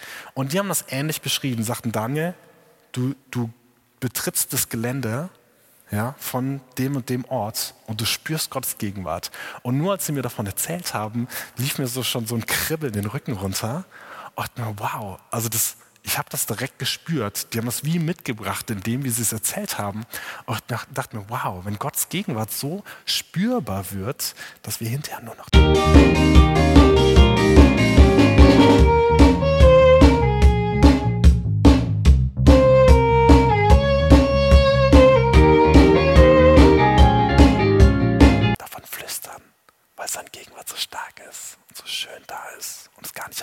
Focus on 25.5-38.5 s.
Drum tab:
HH |x-o-x-o-x-o-x-o-|x-o-x-o---------|x---x---x---x---|x---x---x---x---|
SD |----o-------o---|----o---o-o-oooo|----o-------o---|----o-------o---|
BD |o---o---o---o---|o---o---o---o---|o---o---o---o---|o---o---o---o---|

HH |x---x---x---x---|x---x---x---x---|x---x---x---x---|x---x---x---x---|
SD |----o-------o---|----o-------o---|----o-------o---|----o-------o---|
BD |o---o---o---o---|o---o---o---o---|o---o---o---o---|o---o---o---o---|